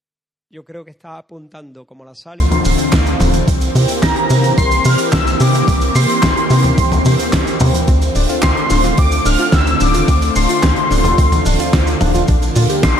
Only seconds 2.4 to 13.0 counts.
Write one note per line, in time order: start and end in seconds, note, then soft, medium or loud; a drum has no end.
2.40 2.60 D2 loud
2.40 3.44 D3 medium
2.40 3.44 A3 medium
2.40 12.24 C4 medium
2.40 3.44 F4 medium
2.40 3.16 C6 loud
2.40 3.16 C7 medium
2.51 closed hi-hat soft
2.51 mid tom medium
2.51 shaker soft
2.65 2.76 D1 medium
2.65 open hi-hat medium
2.65 shaker medium
2.78 closed hi-hat medium
2.78 shaker soft
2.92 3.15 D2 medium
2.92 kick loud
2.92 snare loud
2.92 clap loud
2.92 closed hi-hat medium
2.92 shaker medium
3.06 closed hi-hat soft
3.06 shaker soft
3.20 3.43 D1 loud
3.20 open hi-hat medium
3.20 mid tom medium
3.20 shaker medium
3.34 closed hi-hat medium
3.34 shaker soft
3.48 3.70 C2 loud
3.48 7.84 E3 medium
3.48 7.84 A#3 medium
3.48 7.84 G4 medium
3.48 kick loud
3.48 closed hi-hat medium
3.48 shaker medium
3.61 closed hi-hat soft
3.61 shaker soft
3.75 3.87 C3 medium
3.75 open hi-hat medium
3.75 shaker medium
3.88 closed hi-hat medium
3.88 shaker medium
4.03 4.14 C2 loud
4.03 4.54 A#5 loud
4.03 4.54 A#6 medium
4.03 kick loud
4.03 snare loud
4.03 clap medium
4.03 closed hi-hat medium
4.03 shaker medium
4.16 closed hi-hat soft
4.30 4.53 C3 loud
4.30 open hi-hat medium
4.30 shaker medium
4.44 closed hi-hat medium
4.44 shaker soft
4.57 4.81 C2 loud
4.57 4.86 C6 loud
4.57 4.86 C7 loud
4.57 kick loud
4.57 closed hi-hat medium
4.57 shaker medium
4.71 closed hi-hat soft
4.71 shaker soft
4.85 4.97 C3 medium
4.85 4.98 F6 loud
4.85 open hi-hat medium
4.85 shaker medium
4.98 closed hi-hat medium
4.98 shaker medium
5.12 5.36 C2 medium
5.12 5.38 E6 loud
5.12 kick loud
5.12 snare loud
5.12 clap medium
5.12 closed hi-hat medium
5.12 shaker medium
5.27 closed hi-hat soft
5.27 shaker soft
5.40 5.63 C3 loud
5.40 5.97 D6 loud
5.40 open hi-hat medium
5.40 shaker medium
5.54 closed hi-hat medium
5.54 shaker soft
5.68 5.91 C2 loud
5.68 kick loud
5.68 closed hi-hat medium
5.68 shaker medium
5.81 closed hi-hat soft
5.81 shaker soft
5.95 6.07 C3 medium
5.95 7.57 C6 loud
5.95 7.57 C7 medium
5.95 open hi-hat medium
5.95 shaker medium
6.09 closed hi-hat medium
6.09 shaker medium
6.22 6.34 C2 loud
6.22 kick loud
6.22 snare loud
6.22 clap loud
6.22 closed hi-hat medium
6.22 shaker medium
6.37 closed hi-hat soft
6.50 6.73 C3 loud
6.50 open hi-hat medium
6.50 shaker medium
6.64 closed hi-hat medium
6.64 mid tom medium
6.64 shaker soft
6.78 7.01 C2 loud
6.78 kick loud
6.78 closed hi-hat medium
6.78 shaker medium
6.92 closed hi-hat soft
6.92 mid tom medium
6.92 shaker soft
7.05 7.17 C3 medium
7.05 open hi-hat medium
7.05 shaker medium
7.19 closed hi-hat medium
7.19 shaker medium
7.33 7.44 C2 medium
7.33 kick loud
7.33 snare loud
7.33 clap medium
7.33 closed hi-hat medium
7.33 shaker soft
7.47 closed hi-hat soft
7.47 shaker soft
7.60 7.72 C3 loud
7.60 open hi-hat medium
7.60 mid tom loud
7.60 shaker medium
7.74 closed hi-hat medium
7.74 shaker soft
7.87 8.11 D2 loud
7.87 13.00 D3 medium
7.87 12.24 A3 medium
7.87 7.96 C4 medium
7.87 13.00 F4 medium
7.87 kick loud
7.87 closed hi-hat medium
7.87 shaker medium
8.02 closed hi-hat soft
8.02 shaker soft
8.15 8.27 D1 medium
8.15 8.24 D4 medium
8.15 open hi-hat medium
8.15 shaker medium
8.29 8.41 F4 medium
8.29 closed hi-hat medium
8.29 shaker soft
8.42 8.54 D2 loud
8.42 8.51 C4 medium
8.42 8.94 C6 loud
8.42 8.94 C7 medium
8.42 kick loud
8.42 snare loud
8.42 clap loud
8.42 closed hi-hat medium
8.42 shaker medium
8.57 closed hi-hat soft
8.70 8.93 D1 loud
8.70 8.79 D4 medium
8.70 open hi-hat medium
8.70 shaker medium
8.84 8.96 F4 medium
8.84 closed hi-hat medium
8.84 shaker soft
8.97 9.21 D2 loud
8.97 9.06 C4 medium
8.97 9.27 D6 loud
8.97 kick loud
8.97 closed hi-hat medium
8.97 shaker medium
9.12 closed hi-hat soft
9.12 shaker soft
9.26 9.37 D1 medium
9.26 9.34 D4 medium
9.26 9.54 F6 loud
9.26 open hi-hat medium
9.26 shaker medium
9.38 9.52 F4 medium
9.38 closed hi-hat medium
9.38 shaker soft
9.52 9.76 D2 loud
9.52 9.61 C4 medium
9.52 9.82 E6 loud
9.52 kick loud
9.52 snare loud
9.52 clap medium
9.52 closed hi-hat medium
9.52 shaker medium
9.67 closed hi-hat soft
9.67 shaker soft
9.80 10.03 D1 loud
9.80 9.89 D4 medium
9.80 10.38 D6 loud
9.80 open hi-hat medium
9.80 shaker medium
9.94 10.07 F4 medium
9.94 closed hi-hat medium
9.94 shaker soft
10.08 10.31 D2 loud
10.08 10.16 C4 medium
10.08 kick loud
10.08 closed hi-hat medium
10.08 shaker medium
10.22 closed hi-hat soft
10.22 shaker soft
10.36 10.47 D1 medium
10.36 10.44 D4 medium
10.36 11.97 C6 loud
10.36 11.97 C7 medium
10.36 open hi-hat medium
10.36 shaker medium
10.49 10.62 F4 medium
10.49 closed hi-hat medium
10.49 shaker medium
10.63 10.75 D2 loud
10.63 10.71 C4 medium
10.63 kick loud
10.63 snare loud
10.63 clap medium
10.63 closed hi-hat medium
10.63 shaker medium
10.76 closed hi-hat soft
10.90 11.14 D1 loud
10.90 10.99 D4 medium
10.90 open hi-hat medium
10.90 shaker medium
11.04 11.17 F4 medium
11.04 closed hi-hat medium
11.04 mid tom medium
11.04 shaker soft
11.18 11.41 D2 loud
11.18 11.26 C4 medium
11.18 kick loud
11.18 closed hi-hat medium
11.18 shaker medium
11.32 closed hi-hat soft
11.32 mid tom medium
11.32 shaker soft
11.46 11.57 D1 medium
11.46 11.54 D4 medium
11.46 open hi-hat medium
11.46 shaker medium
11.59 11.72 F4 medium
11.59 closed hi-hat medium
11.59 shaker medium
11.73 11.96 D2 medium
11.73 11.81 C4 medium
11.73 kick loud
11.73 snare loud
11.73 clap medium
11.73 closed hi-hat medium
11.73 shaker medium
11.87 closed hi-hat soft
11.87 shaker soft
12.01 12.24 D1 loud
12.01 12.09 D4 medium
12.01 open hi-hat medium
12.01 mid tom medium
12.01 shaker medium
12.15 12.27 F4 medium
12.15 closed hi-hat medium
12.15 shaker medium
12.28 12.51 A#1 loud
12.28 13.00 G3 medium
12.28 13.00 A#3 medium
12.28 12.36 D4 medium
12.28 kick loud
12.28 closed hi-hat medium
12.28 shaker medium
12.42 closed hi-hat soft
12.42 shaker soft
12.55 12.67 A#2 medium
12.55 12.64 F4 medium
12.55 open hi-hat medium
12.55 shaker medium
12.70 12.82 G4 medium
12.70 closed hi-hat medium
12.70 shaker medium
12.83 12.95 A#1 loud
12.83 12.92 D4 medium
12.83 13.00 C6 loud
12.83 13.00 C7 loud
12.83 kick loud
12.83 snare loud
12.83 clap loud
12.83 closed hi-hat medium
12.83 shaker medium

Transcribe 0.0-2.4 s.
yo creo que está apuntando como la sal